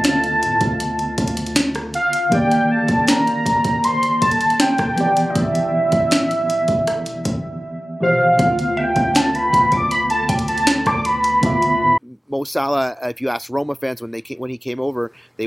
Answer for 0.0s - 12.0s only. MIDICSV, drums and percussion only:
0, 0, Header, 1, 2, 480
1, 0, Start_track
1, 0, Tempo, 759494
1, 1464, Time_signature, 4, 2, 24, 8
1, 7573, End_track
2, 0, Start_track
2, 0, Title_t, "Drums"
2, 24, Note_on_c, 9, 42, 64
2, 29, Note_on_c, 9, 38, 118
2, 88, Note_off_c, 9, 42, 0
2, 93, Note_off_c, 9, 38, 0
2, 150, Note_on_c, 9, 42, 47
2, 213, Note_off_c, 9, 42, 0
2, 270, Note_on_c, 9, 42, 76
2, 333, Note_off_c, 9, 42, 0
2, 384, Note_on_c, 9, 42, 59
2, 385, Note_on_c, 9, 36, 96
2, 447, Note_off_c, 9, 42, 0
2, 448, Note_off_c, 9, 36, 0
2, 507, Note_on_c, 9, 42, 68
2, 570, Note_off_c, 9, 42, 0
2, 626, Note_on_c, 9, 42, 50
2, 689, Note_off_c, 9, 42, 0
2, 745, Note_on_c, 9, 36, 90
2, 745, Note_on_c, 9, 42, 71
2, 806, Note_off_c, 9, 42, 0
2, 806, Note_on_c, 9, 42, 63
2, 809, Note_off_c, 9, 36, 0
2, 866, Note_off_c, 9, 42, 0
2, 866, Note_on_c, 9, 42, 54
2, 926, Note_off_c, 9, 42, 0
2, 926, Note_on_c, 9, 42, 43
2, 986, Note_off_c, 9, 42, 0
2, 986, Note_on_c, 9, 38, 113
2, 986, Note_on_c, 9, 42, 73
2, 1049, Note_off_c, 9, 38, 0
2, 1049, Note_off_c, 9, 42, 0
2, 1105, Note_on_c, 9, 42, 46
2, 1109, Note_on_c, 9, 37, 89
2, 1168, Note_off_c, 9, 42, 0
2, 1173, Note_off_c, 9, 37, 0
2, 1226, Note_on_c, 9, 42, 46
2, 1226, Note_on_c, 9, 46, 77
2, 1289, Note_off_c, 9, 46, 0
2, 1290, Note_off_c, 9, 42, 0
2, 1347, Note_on_c, 9, 42, 79
2, 1410, Note_off_c, 9, 42, 0
2, 1465, Note_on_c, 9, 36, 113
2, 1466, Note_on_c, 9, 42, 62
2, 1529, Note_off_c, 9, 36, 0
2, 1529, Note_off_c, 9, 42, 0
2, 1589, Note_on_c, 9, 42, 54
2, 1653, Note_off_c, 9, 42, 0
2, 1823, Note_on_c, 9, 42, 51
2, 1825, Note_on_c, 9, 36, 96
2, 1886, Note_off_c, 9, 42, 0
2, 1888, Note_off_c, 9, 36, 0
2, 1944, Note_on_c, 9, 42, 61
2, 1949, Note_on_c, 9, 38, 117
2, 2007, Note_off_c, 9, 42, 0
2, 2012, Note_off_c, 9, 38, 0
2, 2069, Note_on_c, 9, 42, 46
2, 2133, Note_off_c, 9, 42, 0
2, 2185, Note_on_c, 9, 36, 87
2, 2189, Note_on_c, 9, 42, 80
2, 2248, Note_off_c, 9, 36, 0
2, 2252, Note_off_c, 9, 42, 0
2, 2303, Note_on_c, 9, 42, 59
2, 2305, Note_on_c, 9, 36, 94
2, 2367, Note_off_c, 9, 42, 0
2, 2368, Note_off_c, 9, 36, 0
2, 2427, Note_on_c, 9, 42, 74
2, 2490, Note_off_c, 9, 42, 0
2, 2547, Note_on_c, 9, 42, 51
2, 2610, Note_off_c, 9, 42, 0
2, 2666, Note_on_c, 9, 36, 88
2, 2666, Note_on_c, 9, 42, 75
2, 2727, Note_off_c, 9, 42, 0
2, 2727, Note_on_c, 9, 42, 60
2, 2729, Note_off_c, 9, 36, 0
2, 2785, Note_off_c, 9, 42, 0
2, 2785, Note_on_c, 9, 42, 56
2, 2845, Note_off_c, 9, 42, 0
2, 2845, Note_on_c, 9, 42, 45
2, 2905, Note_off_c, 9, 42, 0
2, 2905, Note_on_c, 9, 38, 107
2, 2905, Note_on_c, 9, 42, 78
2, 2969, Note_off_c, 9, 38, 0
2, 2969, Note_off_c, 9, 42, 0
2, 3023, Note_on_c, 9, 42, 45
2, 3026, Note_on_c, 9, 36, 92
2, 3028, Note_on_c, 9, 37, 92
2, 3086, Note_off_c, 9, 42, 0
2, 3089, Note_off_c, 9, 36, 0
2, 3091, Note_off_c, 9, 37, 0
2, 3145, Note_on_c, 9, 42, 46
2, 3145, Note_on_c, 9, 46, 79
2, 3208, Note_off_c, 9, 42, 0
2, 3208, Note_off_c, 9, 46, 0
2, 3265, Note_on_c, 9, 42, 81
2, 3329, Note_off_c, 9, 42, 0
2, 3384, Note_on_c, 9, 42, 67
2, 3385, Note_on_c, 9, 36, 123
2, 3447, Note_off_c, 9, 42, 0
2, 3448, Note_off_c, 9, 36, 0
2, 3508, Note_on_c, 9, 42, 52
2, 3571, Note_off_c, 9, 42, 0
2, 3742, Note_on_c, 9, 42, 48
2, 3744, Note_on_c, 9, 36, 98
2, 3805, Note_off_c, 9, 42, 0
2, 3808, Note_off_c, 9, 36, 0
2, 3863, Note_on_c, 9, 42, 62
2, 3868, Note_on_c, 9, 38, 118
2, 3926, Note_off_c, 9, 42, 0
2, 3931, Note_off_c, 9, 38, 0
2, 3988, Note_on_c, 9, 42, 49
2, 4051, Note_off_c, 9, 42, 0
2, 4107, Note_on_c, 9, 42, 78
2, 4170, Note_off_c, 9, 42, 0
2, 4221, Note_on_c, 9, 42, 57
2, 4224, Note_on_c, 9, 36, 96
2, 4285, Note_off_c, 9, 42, 0
2, 4287, Note_off_c, 9, 36, 0
2, 4345, Note_on_c, 9, 42, 71
2, 4346, Note_on_c, 9, 37, 68
2, 4408, Note_off_c, 9, 42, 0
2, 4409, Note_off_c, 9, 37, 0
2, 4463, Note_on_c, 9, 42, 53
2, 4526, Note_off_c, 9, 42, 0
2, 4584, Note_on_c, 9, 36, 86
2, 4584, Note_on_c, 9, 42, 72
2, 4647, Note_off_c, 9, 36, 0
2, 4647, Note_off_c, 9, 42, 0
2, 5303, Note_on_c, 9, 42, 63
2, 5304, Note_on_c, 9, 36, 113
2, 5366, Note_off_c, 9, 42, 0
2, 5367, Note_off_c, 9, 36, 0
2, 5428, Note_on_c, 9, 42, 50
2, 5491, Note_off_c, 9, 42, 0
2, 5661, Note_on_c, 9, 42, 48
2, 5664, Note_on_c, 9, 36, 100
2, 5725, Note_off_c, 9, 42, 0
2, 5728, Note_off_c, 9, 36, 0
2, 5783, Note_on_c, 9, 42, 63
2, 5788, Note_on_c, 9, 38, 119
2, 5846, Note_off_c, 9, 42, 0
2, 5851, Note_off_c, 9, 38, 0
2, 5909, Note_on_c, 9, 42, 45
2, 5972, Note_off_c, 9, 42, 0
2, 6024, Note_on_c, 9, 36, 89
2, 6029, Note_on_c, 9, 42, 77
2, 6087, Note_off_c, 9, 36, 0
2, 6092, Note_off_c, 9, 42, 0
2, 6142, Note_on_c, 9, 42, 55
2, 6144, Note_on_c, 9, 36, 102
2, 6205, Note_off_c, 9, 42, 0
2, 6208, Note_off_c, 9, 36, 0
2, 6264, Note_on_c, 9, 42, 68
2, 6328, Note_off_c, 9, 42, 0
2, 6384, Note_on_c, 9, 42, 50
2, 6447, Note_off_c, 9, 42, 0
2, 6504, Note_on_c, 9, 42, 73
2, 6505, Note_on_c, 9, 36, 87
2, 6565, Note_off_c, 9, 42, 0
2, 6565, Note_on_c, 9, 42, 64
2, 6568, Note_off_c, 9, 36, 0
2, 6624, Note_off_c, 9, 42, 0
2, 6624, Note_on_c, 9, 42, 52
2, 6684, Note_off_c, 9, 42, 0
2, 6684, Note_on_c, 9, 42, 46
2, 6743, Note_on_c, 9, 38, 112
2, 6744, Note_off_c, 9, 42, 0
2, 6744, Note_on_c, 9, 42, 76
2, 6807, Note_off_c, 9, 38, 0
2, 6807, Note_off_c, 9, 42, 0
2, 6863, Note_on_c, 9, 42, 44
2, 6865, Note_on_c, 9, 36, 83
2, 6868, Note_on_c, 9, 37, 87
2, 6926, Note_off_c, 9, 42, 0
2, 6929, Note_off_c, 9, 36, 0
2, 6931, Note_off_c, 9, 37, 0
2, 6984, Note_on_c, 9, 42, 46
2, 6984, Note_on_c, 9, 46, 80
2, 7047, Note_off_c, 9, 42, 0
2, 7047, Note_off_c, 9, 46, 0
2, 7104, Note_on_c, 9, 42, 77
2, 7168, Note_off_c, 9, 42, 0
2, 7223, Note_on_c, 9, 42, 67
2, 7224, Note_on_c, 9, 36, 113
2, 7286, Note_off_c, 9, 42, 0
2, 7287, Note_off_c, 9, 36, 0
2, 7346, Note_on_c, 9, 42, 54
2, 7410, Note_off_c, 9, 42, 0
2, 7573, End_track
0, 0, End_of_file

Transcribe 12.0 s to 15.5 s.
Mo Salah, if you ask Roma fans when they came, when he came over, they